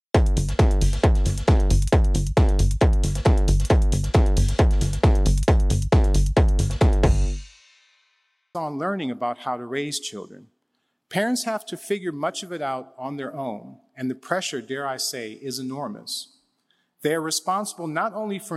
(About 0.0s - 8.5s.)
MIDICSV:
0, 0, Header, 1, 3, 480
1, 0, Start_track
1, 0, Tempo, 444444
1, 158, Time_signature, 4, 2, 24, 8
1, 9231, End_track
2, 0, Start_track
2, 0, Title_t, "Analog synth bass"
2, 0, Program_c, 0, 38
2, 398, Note_on_c, 0, 31, 99
2, 570, Note_off_c, 0, 31, 0
2, 878, Note_on_c, 0, 31, 89
2, 1051, Note_off_c, 0, 31, 0
2, 1358, Note_on_c, 0, 31, 84
2, 1530, Note_off_c, 0, 31, 0
2, 1838, Note_on_c, 0, 31, 102
2, 2010, Note_off_c, 0, 31, 0
2, 2318, Note_on_c, 0, 31, 97
2, 2491, Note_off_c, 0, 31, 0
2, 2799, Note_on_c, 0, 31, 87
2, 2971, Note_off_c, 0, 31, 0
2, 3279, Note_on_c, 0, 31, 80
2, 3451, Note_off_c, 0, 31, 0
2, 3759, Note_on_c, 0, 31, 99
2, 3931, Note_off_c, 0, 31, 0
2, 4239, Note_on_c, 0, 31, 94
2, 4411, Note_off_c, 0, 31, 0
2, 4719, Note_on_c, 0, 31, 88
2, 4891, Note_off_c, 0, 31, 0
2, 5198, Note_on_c, 0, 31, 80
2, 5370, Note_off_c, 0, 31, 0
2, 5678, Note_on_c, 0, 31, 101
2, 5850, Note_off_c, 0, 31, 0
2, 6158, Note_on_c, 0, 31, 96
2, 6331, Note_off_c, 0, 31, 0
2, 6638, Note_on_c, 0, 31, 89
2, 6810, Note_off_c, 0, 31, 0
2, 7117, Note_on_c, 0, 31, 87
2, 7290, Note_off_c, 0, 31, 0
2, 7598, Note_on_c, 0, 31, 93
2, 7821, Note_off_c, 0, 31, 0
2, 9231, End_track
3, 0, Start_track
3, 0, Title_t, "Drums"
3, 158, Note_on_c, 9, 36, 115
3, 158, Note_on_c, 9, 42, 78
3, 266, Note_off_c, 9, 36, 0
3, 266, Note_off_c, 9, 42, 0
3, 286, Note_on_c, 9, 42, 52
3, 394, Note_off_c, 9, 42, 0
3, 396, Note_on_c, 9, 42, 65
3, 399, Note_on_c, 9, 46, 104
3, 504, Note_off_c, 9, 42, 0
3, 507, Note_off_c, 9, 46, 0
3, 523, Note_on_c, 9, 38, 44
3, 526, Note_on_c, 9, 42, 51
3, 631, Note_off_c, 9, 38, 0
3, 634, Note_off_c, 9, 42, 0
3, 637, Note_on_c, 9, 42, 88
3, 638, Note_on_c, 9, 36, 119
3, 638, Note_on_c, 9, 38, 108
3, 639, Note_off_c, 9, 42, 0
3, 639, Note_on_c, 9, 42, 82
3, 746, Note_off_c, 9, 36, 0
3, 746, Note_off_c, 9, 38, 0
3, 747, Note_off_c, 9, 42, 0
3, 766, Note_on_c, 9, 42, 54
3, 874, Note_off_c, 9, 42, 0
3, 879, Note_on_c, 9, 46, 106
3, 887, Note_off_c, 9, 46, 0
3, 887, Note_on_c, 9, 46, 74
3, 995, Note_off_c, 9, 46, 0
3, 1005, Note_on_c, 9, 38, 50
3, 1006, Note_on_c, 9, 42, 51
3, 1113, Note_off_c, 9, 38, 0
3, 1114, Note_off_c, 9, 42, 0
3, 1118, Note_on_c, 9, 36, 123
3, 1119, Note_on_c, 9, 42, 79
3, 1126, Note_off_c, 9, 42, 0
3, 1126, Note_on_c, 9, 42, 77
3, 1226, Note_off_c, 9, 36, 0
3, 1234, Note_off_c, 9, 42, 0
3, 1244, Note_on_c, 9, 38, 39
3, 1246, Note_on_c, 9, 42, 53
3, 1352, Note_off_c, 9, 38, 0
3, 1353, Note_off_c, 9, 42, 0
3, 1353, Note_on_c, 9, 42, 60
3, 1356, Note_on_c, 9, 38, 47
3, 1358, Note_on_c, 9, 46, 98
3, 1461, Note_off_c, 9, 42, 0
3, 1464, Note_off_c, 9, 38, 0
3, 1466, Note_off_c, 9, 46, 0
3, 1486, Note_on_c, 9, 42, 53
3, 1490, Note_on_c, 9, 38, 39
3, 1594, Note_off_c, 9, 42, 0
3, 1594, Note_on_c, 9, 42, 95
3, 1598, Note_off_c, 9, 38, 0
3, 1598, Note_on_c, 9, 36, 119
3, 1600, Note_off_c, 9, 42, 0
3, 1600, Note_on_c, 9, 42, 82
3, 1612, Note_on_c, 9, 38, 119
3, 1706, Note_off_c, 9, 36, 0
3, 1708, Note_off_c, 9, 42, 0
3, 1720, Note_off_c, 9, 38, 0
3, 1728, Note_on_c, 9, 42, 52
3, 1836, Note_off_c, 9, 42, 0
3, 1841, Note_on_c, 9, 46, 106
3, 1847, Note_on_c, 9, 42, 65
3, 1949, Note_off_c, 9, 46, 0
3, 1955, Note_off_c, 9, 42, 0
3, 1967, Note_on_c, 9, 42, 51
3, 2024, Note_off_c, 9, 42, 0
3, 2024, Note_on_c, 9, 42, 69
3, 2078, Note_on_c, 9, 36, 123
3, 2080, Note_off_c, 9, 42, 0
3, 2080, Note_on_c, 9, 42, 77
3, 2186, Note_off_c, 9, 36, 0
3, 2188, Note_off_c, 9, 42, 0
3, 2208, Note_on_c, 9, 42, 53
3, 2315, Note_off_c, 9, 42, 0
3, 2315, Note_on_c, 9, 42, 61
3, 2320, Note_on_c, 9, 46, 110
3, 2423, Note_off_c, 9, 42, 0
3, 2428, Note_off_c, 9, 46, 0
3, 2446, Note_on_c, 9, 42, 53
3, 2554, Note_off_c, 9, 42, 0
3, 2558, Note_on_c, 9, 36, 116
3, 2558, Note_on_c, 9, 42, 81
3, 2560, Note_on_c, 9, 38, 121
3, 2561, Note_off_c, 9, 42, 0
3, 2561, Note_on_c, 9, 42, 93
3, 2666, Note_off_c, 9, 36, 0
3, 2668, Note_off_c, 9, 38, 0
3, 2669, Note_off_c, 9, 42, 0
3, 2685, Note_on_c, 9, 42, 54
3, 2793, Note_off_c, 9, 42, 0
3, 2798, Note_on_c, 9, 46, 109
3, 2803, Note_on_c, 9, 42, 61
3, 2906, Note_off_c, 9, 46, 0
3, 2911, Note_off_c, 9, 42, 0
3, 2925, Note_on_c, 9, 42, 53
3, 3031, Note_off_c, 9, 42, 0
3, 3031, Note_on_c, 9, 42, 86
3, 3038, Note_on_c, 9, 36, 120
3, 3039, Note_off_c, 9, 42, 0
3, 3039, Note_on_c, 9, 42, 82
3, 3146, Note_off_c, 9, 36, 0
3, 3147, Note_off_c, 9, 42, 0
3, 3165, Note_on_c, 9, 42, 53
3, 3273, Note_off_c, 9, 42, 0
3, 3278, Note_on_c, 9, 46, 109
3, 3279, Note_on_c, 9, 38, 39
3, 3279, Note_on_c, 9, 42, 66
3, 3386, Note_off_c, 9, 46, 0
3, 3387, Note_off_c, 9, 38, 0
3, 3387, Note_off_c, 9, 42, 0
3, 3405, Note_on_c, 9, 42, 53
3, 3406, Note_on_c, 9, 38, 55
3, 3508, Note_off_c, 9, 42, 0
3, 3508, Note_on_c, 9, 42, 89
3, 3512, Note_off_c, 9, 38, 0
3, 3512, Note_on_c, 9, 38, 112
3, 3517, Note_off_c, 9, 42, 0
3, 3517, Note_on_c, 9, 42, 82
3, 3518, Note_on_c, 9, 36, 121
3, 3620, Note_off_c, 9, 38, 0
3, 3625, Note_off_c, 9, 42, 0
3, 3626, Note_off_c, 9, 36, 0
3, 3645, Note_on_c, 9, 42, 54
3, 3753, Note_off_c, 9, 42, 0
3, 3758, Note_on_c, 9, 42, 64
3, 3758, Note_on_c, 9, 46, 109
3, 3866, Note_off_c, 9, 42, 0
3, 3866, Note_off_c, 9, 46, 0
3, 3885, Note_on_c, 9, 42, 53
3, 3886, Note_on_c, 9, 38, 39
3, 3941, Note_off_c, 9, 42, 0
3, 3941, Note_on_c, 9, 42, 68
3, 3994, Note_off_c, 9, 38, 0
3, 3994, Note_off_c, 9, 42, 0
3, 3994, Note_on_c, 9, 42, 75
3, 3998, Note_on_c, 9, 36, 126
3, 4102, Note_off_c, 9, 42, 0
3, 4106, Note_off_c, 9, 36, 0
3, 4124, Note_on_c, 9, 42, 51
3, 4232, Note_off_c, 9, 42, 0
3, 4237, Note_on_c, 9, 46, 109
3, 4240, Note_on_c, 9, 42, 72
3, 4345, Note_off_c, 9, 46, 0
3, 4348, Note_off_c, 9, 42, 0
3, 4358, Note_on_c, 9, 38, 43
3, 4364, Note_on_c, 9, 42, 50
3, 4466, Note_off_c, 9, 38, 0
3, 4469, Note_off_c, 9, 42, 0
3, 4469, Note_on_c, 9, 42, 96
3, 4477, Note_off_c, 9, 42, 0
3, 4477, Note_on_c, 9, 36, 127
3, 4477, Note_on_c, 9, 42, 80
3, 4480, Note_on_c, 9, 38, 123
3, 4585, Note_off_c, 9, 36, 0
3, 4585, Note_off_c, 9, 42, 0
3, 4588, Note_off_c, 9, 38, 0
3, 4604, Note_on_c, 9, 42, 52
3, 4712, Note_off_c, 9, 42, 0
3, 4716, Note_on_c, 9, 46, 78
3, 4717, Note_off_c, 9, 46, 0
3, 4717, Note_on_c, 9, 46, 114
3, 4825, Note_off_c, 9, 46, 0
3, 4843, Note_on_c, 9, 42, 55
3, 4848, Note_on_c, 9, 38, 47
3, 4951, Note_off_c, 9, 42, 0
3, 4953, Note_on_c, 9, 42, 79
3, 4956, Note_off_c, 9, 38, 0
3, 4957, Note_off_c, 9, 42, 0
3, 4957, Note_on_c, 9, 42, 83
3, 4958, Note_on_c, 9, 36, 122
3, 5065, Note_off_c, 9, 42, 0
3, 5066, Note_off_c, 9, 36, 0
3, 5084, Note_on_c, 9, 42, 53
3, 5089, Note_on_c, 9, 38, 42
3, 5192, Note_off_c, 9, 42, 0
3, 5194, Note_on_c, 9, 42, 65
3, 5197, Note_off_c, 9, 38, 0
3, 5198, Note_on_c, 9, 46, 105
3, 5201, Note_on_c, 9, 38, 52
3, 5302, Note_off_c, 9, 42, 0
3, 5306, Note_off_c, 9, 46, 0
3, 5309, Note_off_c, 9, 38, 0
3, 5324, Note_on_c, 9, 38, 40
3, 5326, Note_on_c, 9, 42, 53
3, 5432, Note_off_c, 9, 38, 0
3, 5434, Note_off_c, 9, 42, 0
3, 5437, Note_on_c, 9, 36, 127
3, 5437, Note_on_c, 9, 42, 83
3, 5438, Note_off_c, 9, 42, 0
3, 5438, Note_on_c, 9, 42, 81
3, 5441, Note_on_c, 9, 38, 122
3, 5545, Note_off_c, 9, 36, 0
3, 5546, Note_off_c, 9, 42, 0
3, 5549, Note_off_c, 9, 38, 0
3, 5566, Note_on_c, 9, 42, 53
3, 5674, Note_off_c, 9, 42, 0
3, 5676, Note_on_c, 9, 42, 66
3, 5678, Note_on_c, 9, 46, 110
3, 5784, Note_off_c, 9, 42, 0
3, 5786, Note_off_c, 9, 46, 0
3, 5805, Note_on_c, 9, 42, 52
3, 5862, Note_off_c, 9, 42, 0
3, 5862, Note_on_c, 9, 42, 66
3, 5917, Note_off_c, 9, 42, 0
3, 5917, Note_on_c, 9, 36, 123
3, 5917, Note_on_c, 9, 42, 90
3, 5919, Note_off_c, 9, 42, 0
3, 5919, Note_on_c, 9, 42, 79
3, 6025, Note_off_c, 9, 36, 0
3, 6027, Note_off_c, 9, 42, 0
3, 6046, Note_on_c, 9, 42, 51
3, 6154, Note_off_c, 9, 42, 0
3, 6154, Note_on_c, 9, 42, 73
3, 6159, Note_on_c, 9, 46, 106
3, 6262, Note_off_c, 9, 42, 0
3, 6267, Note_off_c, 9, 46, 0
3, 6286, Note_on_c, 9, 42, 54
3, 6394, Note_off_c, 9, 42, 0
3, 6395, Note_on_c, 9, 42, 85
3, 6397, Note_on_c, 9, 36, 127
3, 6398, Note_off_c, 9, 42, 0
3, 6398, Note_on_c, 9, 42, 76
3, 6403, Note_on_c, 9, 38, 126
3, 6505, Note_off_c, 9, 36, 0
3, 6506, Note_off_c, 9, 42, 0
3, 6511, Note_off_c, 9, 38, 0
3, 6525, Note_on_c, 9, 42, 48
3, 6633, Note_off_c, 9, 42, 0
3, 6636, Note_on_c, 9, 46, 112
3, 6639, Note_on_c, 9, 42, 75
3, 6744, Note_off_c, 9, 46, 0
3, 6747, Note_off_c, 9, 42, 0
3, 6764, Note_on_c, 9, 42, 50
3, 6872, Note_off_c, 9, 42, 0
3, 6875, Note_on_c, 9, 42, 78
3, 6877, Note_off_c, 9, 42, 0
3, 6877, Note_on_c, 9, 36, 126
3, 6877, Note_on_c, 9, 42, 76
3, 6985, Note_off_c, 9, 36, 0
3, 6985, Note_off_c, 9, 42, 0
3, 7004, Note_on_c, 9, 42, 49
3, 7112, Note_off_c, 9, 42, 0
3, 7114, Note_on_c, 9, 38, 39
3, 7118, Note_on_c, 9, 46, 106
3, 7119, Note_on_c, 9, 42, 65
3, 7222, Note_off_c, 9, 38, 0
3, 7226, Note_off_c, 9, 46, 0
3, 7227, Note_off_c, 9, 42, 0
3, 7236, Note_on_c, 9, 38, 57
3, 7246, Note_on_c, 9, 42, 51
3, 7344, Note_off_c, 9, 38, 0
3, 7352, Note_off_c, 9, 42, 0
3, 7352, Note_on_c, 9, 42, 81
3, 7356, Note_on_c, 9, 38, 119
3, 7357, Note_on_c, 9, 36, 123
3, 7358, Note_off_c, 9, 42, 0
3, 7358, Note_on_c, 9, 42, 81
3, 7464, Note_off_c, 9, 38, 0
3, 7465, Note_off_c, 9, 36, 0
3, 7466, Note_off_c, 9, 42, 0
3, 7484, Note_on_c, 9, 42, 53
3, 7592, Note_off_c, 9, 42, 0
3, 7597, Note_on_c, 9, 36, 108
3, 7597, Note_on_c, 9, 49, 84
3, 7705, Note_off_c, 9, 36, 0
3, 7705, Note_off_c, 9, 49, 0
3, 9231, End_track
0, 0, End_of_file